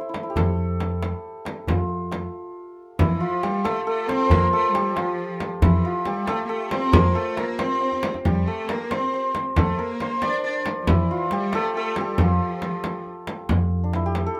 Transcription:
Already playing: santur G4 A4 C5
0.01 santur E4
0.09 santur E4
0.14 santur E4, tombak tek, frame drum
0.23 santur E4
0.30 santur G4
0.36 upright bass F2, santur A4, tombak dum, frame drum
0.59 tombak ka
0.80 tombak tek, frame drum
1.02 tombak tek, frame drum
1.45 tombak tek, frame drum
1.67 upright bass F2, santur F4, tombak dum, frame drum
1.89 tombak ka
2.12 tombak tek, frame drum
2.99 upright bass F2, cello section E3, santur E4, frame drum, tombak dum
3.20 cello section F3, santur F4, tombak ka
3.43 cello section G3, santur G4, tombak tek, frame drum
3.64 cello section A3, santur A4, tombak tek, frame drum
3.87 cello section A3, santur A4
4.08 cello section C4, santur C5, tombak tek, frame drum
4.26 santur C5
4.30 upright bass F2, cello section A#3, santur A#4, tombak dum, frame drum
4.53 cello section A3, santur A4, tombak ka
4.73 cello section G3, santur G4, tombak tek, frame drum
4.96 cello section F3, santur F4, tombak tek, frame drum
5.40 tombak tek, frame drum
5.62 upright bass F2, cello section E3, santur E4, tombak dum, frame drum
5.83 cello section F3, santur F4, tombak ka
6.05 cello section G3, santur G4, tombak tek, frame drum
6.27 cello section A3, santur A4, tombak tek, frame drum
6.44 cello section A#3
6.49 cello section A3, santur A4
6.71 cello section C4, santur C5, tombak tek, frame drum
6.92 upright bass F2, cello section A#3, santur A#4, tombak dum, frame drum
7.14 cello section A3, santur A4
7.37 cello section A#3, santur A#4, tombak tek, frame drum
7.59 cello section C4, santur C5, tombak tek, frame drum
7.81 tombak tek
7.92 tombak ka
8.03 tombak tek, frame drum
8.14 tombak ka
8.25 upright bass F2, cello section G3, santur G4, frame drum, tombak dum
8.47 cello section A3, santur A4, tombak ka
8.67 cello section A#3, santur A#4, tombak tek, frame drum
8.91 cello section C4, santur C5, tombak tek, frame drum
9.14 santur C5
9.35 tombak tek, frame drum
9.56 upright bass F2, cello section A3, santur A4, frame drum, tombak dum
9.78 cello section A#3, santur A#4, tombak ka
10.00 santur C5, tombak tek, frame drum
10.22 cello section D4, santur D5, tombak tek, frame drum
10.43 cello section D4, santur D5
10.66 tombak tek, frame drum
10.81 cello section F3
10.87 upright bass F2, cello section E3, santur E4, frame drum, tombak dum
11.10 santur F4, tombak ka
11.31 cello section G3, santur G4, frame drum
11.52 cello section A3, santur A4, tombak tek, frame drum
11.74 cello section A3, santur A4
11.94 cello section G3, tombak tek, frame drum
12.01 santur G4
12.17 upright bass F2, cello section F3, santur F4, frame drum, tombak dum
12.41 tombak ka
12.62 tombak tek, frame drum
12.84 tombak tek, frame drum
13.06 tombak ka
13.27 tombak tek, frame drum
13.49 upright bass F2, frame drum, tombak dum
13.72 tombak ka
13.84 santur D4
13.93 santur E4, tombak tek, frame drum
14.06 santur G4
14.15 tombak tek, frame drum
14.26 santur A4
14.35 santur A4

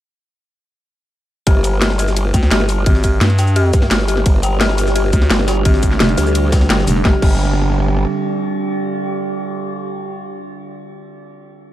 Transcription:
1.47 wobble bass G1, synth bell G4, ambient pad G4, kick, closed hi-hat, ride
1.64 closed hi-hat, ride, shaker
1.82 synth bell G4, snare, closed hi-hat, ride
1.90 snare
1.99 synth bell G4, open hi-hat, ride, shaker
2.05 ambient pad D5, snare, shaker
2.15 ambient pad G5, closed hi-hat, ride
2.34 fm bass D2, synth bell G5, kick, closed hi-hat, ride, shaker
2.43 snare
2.51 wobble bass G1, synth bell G4, snare, closed hi-hat, ride
2.60 snare
2.69 open hi-hat, ride, shaker
2.86 fm bass G#1, synth bell G4, kick, closed hi-hat, ride
2.95 snare
3.04 synth bell G4, kick, closed hi-hat, ride, shaker
3.21 fm bass G2, snare, closed hi-hat, ride
3.30 snare, ride
3.39 synth bell G5, snare, open hi-hat, ride, shaker
3.47 shaker
3.56 synth bell G4, closed hi-hat, ride
3.73 wobble bass G2, kick, closed hi-hat, ride, shaker
3.82 snare
3.91 wobble bass G1, synth bell G4, snare, closed hi-hat, ride
4.00 snare
4.08 synth bell G4, open hi-hat, ride, shaker
4.17 snare
4.26 wobble bass G1, synth drone D3 G3 D4, kick, closed hi-hat, ride
4.37 ambient pad F5
4.43 synth bell G5, closed hi-hat, ride, shaker
4.61 synth bell G4, snare, closed hi-hat, ride
4.69 snare
4.78 open hi-hat, ride, shaker
4.87 snare, shaker
4.96 synth bell G4, closed hi-hat, ride
5.13 fm bass D2, synth bell G4, kick, closed hi-hat, ride, shaker
5.22 snare
5.30 wobble bass G1, snare, closed hi-hat, ride
5.39 snare
5.48 synth bell G5, snare, open hi-hat, ride, shaker
5.65 fm bass G#1, synth bell G4, kick, closed hi-hat, ride
5.74 snare
5.83 kick, closed hi-hat, ride, shaker
5.91 snare
6.00 fm bass F1, synth bell G4, snare, closed hi-hat, ride
6.09 snare, ride
6.18 wobble bass D2, synth bell G4, snare, open hi-hat, ride, shaker
6.26 shaker
6.35 closed hi-hat, ride
6.52 synth bell G5, kick, snare, closed hi-hat, ride, shaker
6.61 snare
6.70 wobble bass G1, synth bell G5, snare, closed hi-hat, ride
6.79 snare
6.87 fm bass F1, open hi-hat, ride, shaker
6.96 snare
7.05 wobble bass G1, synth drone D3 G3 G4 D5, synth bell G4, ambient pad G4, kick, snare
7.10 ambient pad D5
7.16 ambient pad G5
7.22 wobble bass G1, synth bell G4, kick, crash

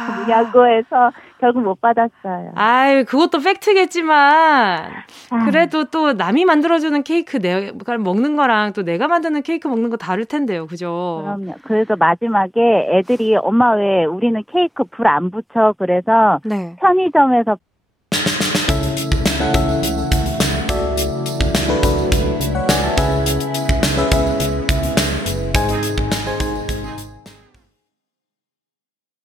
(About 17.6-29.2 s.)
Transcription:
18.12 snare
18.26 snare
18.40 snare
18.55 snare
18.68 fm bass C#2, fm electric piano C#3 C#4 E4 A4 E5, string machine C#3 E3 A3 E4, kick, closed hi-hat, tambourine
18.83 closed hi-hat
18.97 closed hi-hat, tambourine
19.12 fm bass C#2, kick, tambourine
19.26 fm bass C#2, snare, closed hi-hat, tambourine
19.40 fm electric piano C#4 E4 A4 F#5
19.54 fm bass C#2, fm electric piano C#4 E4 A4 E5, kick, closed hi-hat, tambourine
19.69 tambourine
19.83 fm bass C#2, closed hi-hat, tambourine
19.98 tambourine
20.11 fm bass C#2, kick, closed hi-hat, tambourine
20.26 closed hi-hat
20.40 fm bass C#2, snare, closed hi-hat, tambourine
20.69 fm bass C#2, fm electric piano C#3 F#4 A4 D5 E5, string machine E3 F#3 A3 E4, kick, closed hi-hat, tambourine
20.97 closed hi-hat, tambourine
21.26 closed hi-hat, tambourine
21.40 fm bass C#2, kick, tambourine
21.55 fm bass C#2, snare, closed hi-hat, tambourine
21.68 fm electric piano D4 F#4 A4 B4
21.83 fm bass C#2, fm electric piano D4 F#4 A4 B4, kick, closed hi-hat, tambourine
21.98 tambourine
22.12 fm bass C#2, kick, closed hi-hat, tambourine
22.40 fm bass C#2, closed hi-hat, tambourine
22.55 fm electric piano C#5 F#5
22.69 fm bass C#2, fm electric piano D5 F#5 G#5, snare, closed hi-hat, tambourine
22.84 fm electric piano E5 A5
22.97 fm bass C#2, fm electric piano C#3 C#4 G#4 B4 E5 G#5, string machine C#3 G#3 B3, kick, closed hi-hat, tambourine
23.12 tambourine
23.26 closed hi-hat, tambourine
23.40 closed hi-hat
23.54 closed hi-hat, tambourine
23.69 fm bass C#2, kick, tambourine
23.83 fm bass C#2, snare, closed hi-hat, tambourine
23.97 fm electric piano C#4 G#4 B4 E5
24.11 fm bass C#2, fm electric piano C#4 G#4 B4 E5, kick, closed hi-hat, tambourine
24.27 tambourine
24.40 fm bass C#2, closed hi-hat, tambourine
24.69 fm bass C#2, kick, closed hi-hat, tambourine
24.83 closed hi-hat
24.97 fm bass C#2, snare, closed hi-hat, tambourine
25.26 fm bass F#1, closed hi-hat, tambourine
25.54 fm bass G#1, fm electric piano G#2 D#4 G#4 C5 G#5, string machine C3 D#3 G#3 D#4, kick, closed hi-hat, tambourine
25.69 analog polysynth C4 D#4 G#4, closed hi-hat
25.83 closed hi-hat, tambourine
25.97 fm bass G#1, kick
26.11 fm bass G#1, snare, closed hi-hat, tambourine
26.26 fm electric piano D#4 G#4 C5 G#5
26.40 fm bass G#1, fm electric piano D#4 G#4 C5 G#5, kick, closed hi-hat, tambourine
26.55 tambourine
26.69 fm bass G#1, kick, closed hi-hat, tambourine
26.84 analog polysynth C4 D#4 G#4, tambourine
26.98 fm bass G#1, closed hi-hat, tambourine
27.26 fm bass G#1, analog polysynth C4 D#4 G#4, snare, closed hi-hat, tambourine
27.55 fm bass G1, kick, open hi-hat, tambourine

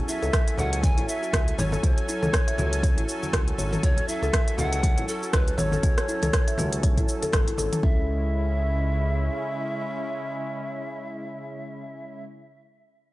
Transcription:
Already playing: analog synth pad F#3 C#4 A4 G#5
0.08 kalimba E4, pan flute E5, cabasa
0.22 analog synth bass C#2, kalimba A4, muted conga, cabasa
0.33 kick, cross-stick, closed hi-hat, cabasa
0.48 kalimba E5, closed hi-hat
0.58 analog synth bass C#2, kalimba F#4, pan flute F#5, muted conga, high conga, low conga, cabasa
0.73 closed hi-hat, cabasa
0.83 kalimba C#5, pan flute G#5, kick, closed hi-hat, high conga, cabasa
0.98 analog synth bass G#1, kalimba E4, closed hi-hat, muted conga
1.08 pan flute E5, cabasa
1.23 kalimba F#4, cabasa
1.33 analog synth bass C#2, kick, cross-stick, closed hi-hat, muted conga, cabasa
1.48 closed hi-hat
1.58 analog synth bass G#1, kalimba C#5, pan flute C#5, mid tom, low conga, cabasa
1.72 kalimba A4, high conga, cabasa
1.83 analog synth bass C#2, kalimba F#4, pan flute C5, kick, closed hi-hat, muted conga, high conga, cabasa
1.95 pan flute C#5, closed hi-hat
2.09 kalimba E4, cabasa
2.22 analog synth bass C#2, kalimba A4, mid tom, muted conga, cabasa
2.33 kick, cross-stick, closed hi-hat, cabasa
2.48 kalimba E5, closed hi-hat
2.58 analog synth bass C#2, kalimba F#4, muted conga, high conga, low conga, cabasa
2.73 closed hi-hat, cabasa
2.83 kalimba C#5, kick, closed hi-hat, cabasa
2.97 analog synth bass G#1, kalimba E4, closed hi-hat, muted conga
3.09 cabasa
3.23 kalimba F#4, high conga, cabasa
3.33 analog synth bass C#2, kalimba F#4, kick, cross-stick, closed hi-hat, muted conga, cabasa
3.48 closed hi-hat
3.58 analog synth bass G#1, kalimba C#5, high conga, cabasa
3.73 kalimba A4, mid tom, cabasa
3.83 analog synth bass C#2, kalimba F#4, pan flute C#5, kick, closed hi-hat, muted conga, high conga, cabasa
3.97 closed hi-hat, low conga
4.08 kalimba E4, pan flute E5, cabasa
4.22 analog synth bass C#2, kalimba A4, muted conga, cabasa
4.33 kick, cross-stick, closed hi-hat, cabasa
4.48 kalimba E5, closed hi-hat
4.58 analog synth bass C#2, kalimba F#4, pan flute F#5, muted conga, high conga, low conga, cabasa
4.73 closed hi-hat, cabasa
4.83 kalimba C#5, kick, closed hi-hat, high conga, cabasa
4.98 analog synth bass G#1, kalimba E4, closed hi-hat, muted conga
5.08 pan flute A4, cabasa
5.23 kalimba F#4, cabasa
5.33 analog synth bass C#2, pan flute B4, kick, cross-stick, closed hi-hat, muted conga, cabasa
5.48 closed hi-hat
5.58 analog synth bass G#1, pan flute C#5, kalimba C#5, mid tom, low conga, cabasa
5.72 kalimba A4, high conga, cabasa
5.83 analog synth bass C#2, kalimba F#4, kick, closed hi-hat, muted conga, high conga, cabasa
5.98 cross-stick, closed hi-hat
6.08 kalimba E4, cabasa
6.22 analog synth bass C#2, kalimba A4, closed hi-hat, mid tom, muted conga, cabasa
6.33 kick, cross-stick, closed hi-hat, cabasa
6.48 kalimba E5, closed hi-hat, cabasa
6.58 analog synth bass C#2, kalimba F#4, mid tom, muted conga, high conga, low conga, cabasa
6.73 closed hi-hat, cabasa
6.83 kalimba C#5, kick, closed hi-hat, low conga, cabasa
6.98 analog synth bass G#1, kalimba E4, kick, closed hi-hat, muted conga, cabasa
7.09 cabasa
7.23 kalimba A4, closed hi-hat, high conga, cabasa
7.33 analog synth bass G#1, kalimba A4, kick, cross-stick, closed hi-hat, muted conga, cabasa
7.48 kalimba E4, closed hi-hat
7.58 analog synth bass G#1, kalimba A4, high conga, cabasa
7.72 kalimba C#4, closed hi-hat, mid tom, cabasa
7.83 analog synth bass C#2, analog synth pad C#3 G#3 C#4 E4, kalimba C#4, pan flute E5, kick

